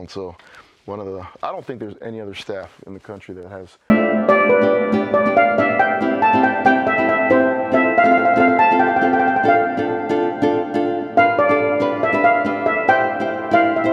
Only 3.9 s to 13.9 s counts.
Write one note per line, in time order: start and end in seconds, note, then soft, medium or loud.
3.90 4.12 A3 medium
3.90 4.12 D4 medium
3.90 4.12 F4 medium
3.90 4.17 E5 medium
4.29 4.48 B3 medium
4.29 4.49 D4 soft
4.29 4.49 G4 medium
4.29 4.38 D5 medium
4.49 4.90 B4 medium
4.61 4.81 B3 medium
4.61 4.81 D4 medium
4.61 4.82 G4 medium
4.92 5.12 B3 medium
4.92 5.13 D4 medium
4.92 5.13 G4 medium
5.14 5.36 D5 medium
5.26 5.45 B3 medium
5.26 5.45 D4 medium
5.26 5.46 G4 medium
5.37 5.59 F5 medium
5.58 5.84 B3 medium
5.58 5.84 D4 medium
5.58 5.85 G4 medium
5.58 5.80 E5 medium
5.79 6.24 G5 medium
6.01 6.20 C4 medium
6.01 6.21 E4 medium
6.01 6.21 G4 medium
6.22 6.44 A5 medium
6.33 6.53 C4 medium
6.33 6.53 E4 soft
6.33 6.54 G4 medium
6.43 6.64 G5 medium
6.65 6.84 C4 medium
6.65 6.85 E4 medium
6.65 6.85 G4 medium
6.65 6.88 G5 medium
6.87 7.08 E5 medium
6.98 7.17 C4 medium
6.98 7.18 E4 medium
6.98 7.18 G4 medium
7.09 7.31 E5 medium
7.30 7.56 C4 medium
7.30 7.56 E4 medium
7.30 7.56 G4 medium
7.30 7.61 C5 medium
7.72 7.92 C4 medium
7.72 7.92 F4 medium
7.72 7.92 A4 medium
7.72 7.96 E5 medium
7.98 8.03 F5 medium
8.04 8.24 C4 medium
8.04 8.24 F4 medium
8.04 8.25 A4 medium
8.04 8.10 F5 medium
8.11 8.17 F5 medium
8.18 8.24 F5 medium
8.25 8.32 F5 medium
8.34 8.56 C4 medium
8.34 8.56 F4 medium
8.34 8.57 A4 medium
8.34 8.39 F5 medium
8.40 8.47 F5 medium
8.48 8.55 F5 medium
8.59 8.81 A5 medium
8.71 8.90 C4 medium
8.71 8.90 F4 medium
8.71 8.90 A4 medium
8.79 8.87 G5 medium
8.88 8.95 G5 medium
8.96 9.03 G5 medium
9.01 9.27 C4 medium
9.01 9.28 F4 medium
9.01 9.28 A4 medium
9.01 9.12 G5 medium
9.13 9.18 G5 medium
9.19 9.26 G5 medium
9.28 9.35 G5 medium
9.36 9.42 G5 medium
9.43 9.63 D4 medium
9.43 9.64 F4 medium
9.43 9.64 A4 medium
9.48 9.86 F5 medium
9.77 9.96 D4 medium
9.77 9.97 F4 medium
9.77 9.97 A4 medium
10.09 10.29 D4 medium
10.09 10.29 F4 medium
10.09 10.29 A4 medium
10.42 10.61 D4 medium
10.42 10.61 F4 medium
10.42 10.62 A4 medium
10.74 11.00 D4 medium
10.74 11.00 F4 medium
10.74 11.00 A4 medium
11.17 11.36 D4 medium
11.17 11.37 G4 medium
11.17 11.37 B4 medium
11.17 11.27 F5 medium
11.39 12.04 D5 medium
11.49 11.68 D4 medium
11.49 11.69 G4 medium
11.49 11.69 A4 medium
11.80 12.00 D4 medium
11.80 12.00 G4 medium
11.80 12.00 B4 medium
12.03 12.23 E5 medium
12.13 12.32 D4 medium
12.13 12.33 G4 medium
12.13 12.33 B4 medium
12.24 12.64 F5 medium
12.45 12.71 D4 medium
12.45 12.71 G4 medium
12.45 12.71 B4 medium
12.66 12.76 E5 medium
12.88 13.07 E4 medium
12.88 13.08 G4 medium
12.88 13.08 C5 medium
12.88 13.55 G5 loud
13.20 13.39 E4 medium
13.20 13.40 G4 medium
13.20 13.40 C5 medium
13.51 13.71 E4 medium
13.51 13.72 G4 medium
13.51 13.72 D5 medium
13.51 13.63 F5 medium
13.76 13.92 E5 medium
13.84 13.92 E4 medium
13.84 13.92 G4 medium
13.84 13.92 C5 medium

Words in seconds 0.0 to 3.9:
And so one of the, I don't think there's any other staff in the country that has